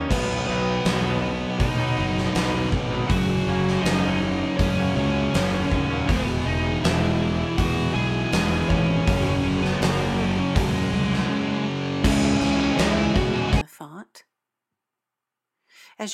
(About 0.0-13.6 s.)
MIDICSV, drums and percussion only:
0, 0, Header, 1, 2, 480
1, 0, Start_track
1, 0, Tempo, 745342
1, 70, Time_signature, 4, 2, 24, 8
1, 8767, End_track
2, 0, Start_track
2, 0, Title_t, "Drums"
2, 68, Note_on_c, 9, 36, 98
2, 72, Note_on_c, 9, 49, 106
2, 133, Note_off_c, 9, 36, 0
2, 137, Note_off_c, 9, 49, 0
2, 549, Note_on_c, 9, 46, 52
2, 555, Note_on_c, 9, 38, 108
2, 613, Note_off_c, 9, 46, 0
2, 619, Note_off_c, 9, 38, 0
2, 1030, Note_on_c, 9, 36, 105
2, 1031, Note_on_c, 9, 46, 53
2, 1094, Note_off_c, 9, 36, 0
2, 1095, Note_off_c, 9, 46, 0
2, 1402, Note_on_c, 9, 38, 29
2, 1466, Note_off_c, 9, 38, 0
2, 1514, Note_on_c, 9, 46, 55
2, 1519, Note_on_c, 9, 38, 102
2, 1578, Note_off_c, 9, 46, 0
2, 1584, Note_off_c, 9, 38, 0
2, 1753, Note_on_c, 9, 36, 73
2, 1818, Note_off_c, 9, 36, 0
2, 1995, Note_on_c, 9, 36, 98
2, 1999, Note_on_c, 9, 46, 59
2, 2059, Note_off_c, 9, 36, 0
2, 2063, Note_off_c, 9, 46, 0
2, 2368, Note_on_c, 9, 38, 32
2, 2433, Note_off_c, 9, 38, 0
2, 2482, Note_on_c, 9, 46, 58
2, 2488, Note_on_c, 9, 38, 115
2, 2546, Note_off_c, 9, 46, 0
2, 2552, Note_off_c, 9, 38, 0
2, 2958, Note_on_c, 9, 36, 102
2, 2959, Note_on_c, 9, 46, 58
2, 3022, Note_off_c, 9, 36, 0
2, 3023, Note_off_c, 9, 46, 0
2, 3441, Note_on_c, 9, 46, 55
2, 3447, Note_on_c, 9, 38, 104
2, 3505, Note_off_c, 9, 46, 0
2, 3511, Note_off_c, 9, 38, 0
2, 3681, Note_on_c, 9, 36, 76
2, 3745, Note_off_c, 9, 36, 0
2, 3922, Note_on_c, 9, 36, 110
2, 3922, Note_on_c, 9, 46, 58
2, 3986, Note_off_c, 9, 36, 0
2, 3987, Note_off_c, 9, 46, 0
2, 4407, Note_on_c, 9, 46, 53
2, 4413, Note_on_c, 9, 38, 126
2, 4471, Note_off_c, 9, 46, 0
2, 4477, Note_off_c, 9, 38, 0
2, 4883, Note_on_c, 9, 36, 93
2, 4883, Note_on_c, 9, 46, 54
2, 4947, Note_off_c, 9, 46, 0
2, 4948, Note_off_c, 9, 36, 0
2, 5361, Note_on_c, 9, 46, 54
2, 5367, Note_on_c, 9, 38, 110
2, 5426, Note_off_c, 9, 46, 0
2, 5431, Note_off_c, 9, 38, 0
2, 5604, Note_on_c, 9, 36, 85
2, 5668, Note_off_c, 9, 36, 0
2, 5844, Note_on_c, 9, 36, 116
2, 5847, Note_on_c, 9, 46, 61
2, 5909, Note_off_c, 9, 36, 0
2, 5911, Note_off_c, 9, 46, 0
2, 6212, Note_on_c, 9, 38, 31
2, 6276, Note_off_c, 9, 38, 0
2, 6324, Note_on_c, 9, 46, 59
2, 6330, Note_on_c, 9, 38, 110
2, 6388, Note_off_c, 9, 46, 0
2, 6394, Note_off_c, 9, 38, 0
2, 6800, Note_on_c, 9, 36, 115
2, 6802, Note_on_c, 9, 46, 64
2, 6865, Note_off_c, 9, 36, 0
2, 6866, Note_off_c, 9, 46, 0
2, 7170, Note_on_c, 9, 38, 32
2, 7235, Note_off_c, 9, 38, 0
2, 7756, Note_on_c, 9, 36, 113
2, 7757, Note_on_c, 9, 49, 126
2, 7757, Note_on_c, 9, 57, 90
2, 7820, Note_off_c, 9, 36, 0
2, 7822, Note_off_c, 9, 49, 0
2, 7822, Note_off_c, 9, 57, 0
2, 7994, Note_on_c, 9, 57, 65
2, 8058, Note_off_c, 9, 57, 0
2, 8234, Note_on_c, 9, 57, 81
2, 8240, Note_on_c, 9, 38, 110
2, 8299, Note_off_c, 9, 57, 0
2, 8304, Note_off_c, 9, 38, 0
2, 8473, Note_on_c, 9, 36, 92
2, 8473, Note_on_c, 9, 57, 59
2, 8537, Note_off_c, 9, 36, 0
2, 8538, Note_off_c, 9, 57, 0
2, 8712, Note_on_c, 9, 36, 106
2, 8714, Note_on_c, 9, 57, 80
2, 8767, Note_off_c, 9, 36, 0
2, 8767, Note_off_c, 9, 57, 0
2, 8767, End_track
0, 0, End_of_file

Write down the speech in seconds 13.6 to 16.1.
a thought. As